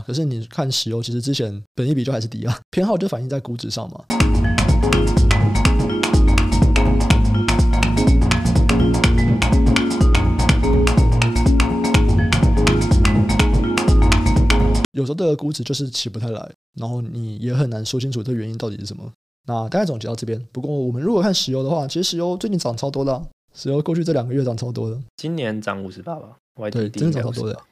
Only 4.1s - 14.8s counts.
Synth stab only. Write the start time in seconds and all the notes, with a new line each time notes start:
4.20 C4 D#4 G#4
4.83 C4 D#4 G#4
5.65 C4 D#4 G#4
6.13 C4 D#4 G#4
6.76 C4 D#4 G#4
7.97 C4 D#4 G#4
8.07 A#3 C#4
8.70 A#3 C#4 G#4
9.52 A#3 C#4 G#4
10.01 A#3 C#4 G#4
10.63 A#3 C#4 G#4
11.46 A#3 C#4 G#4
11.94 C4 D#4 G#4
12.57 C4 D#4 G#4
13.39 C4 D#4 G#4
13.88 C4 D#4 G#4
14.50 C4 D#4 G#4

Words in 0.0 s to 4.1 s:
可是你看石油，其实之前本一比就还是低啊，偏好就反映在估值上嘛。